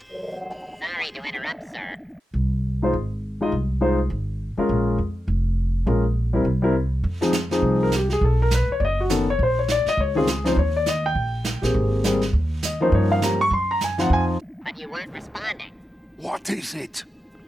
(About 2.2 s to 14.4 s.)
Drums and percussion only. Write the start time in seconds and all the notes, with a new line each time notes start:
7.04 brush sweep, kick
7.22 snare
7.33 snare, hi-hat pedal
7.51 snare
7.62 brush sweep, kick
7.92 snare, hi-hat pedal
8.10 snare
8.21 brush sweep, kick
8.51 snare, hi-hat pedal
8.80 brush sweep, kick
9.10 snare, hi-hat pedal
9.39 brush sweep, kick
9.68 snare, hi-hat pedal
9.86 snare
9.98 brush sweep, kick
10.27 snare, hi-hat pedal
10.45 snare
10.57 brush sweep, kick
10.86 snare, hi-hat pedal
11.15 brush sweep, kick
11.44 snare, hi-hat pedal
11.63 snare
11.74 brush sweep, kick
12.04 snare, hi-hat pedal
12.21 snare
12.33 brush sweep, kick
12.63 snare, hi-hat pedal
12.92 brush sweep, kick
13.22 snare, hi-hat pedal
13.51 brush sweep, kick
13.81 snare, hi-hat pedal
13.98 snare
14.10 brush sweep, kick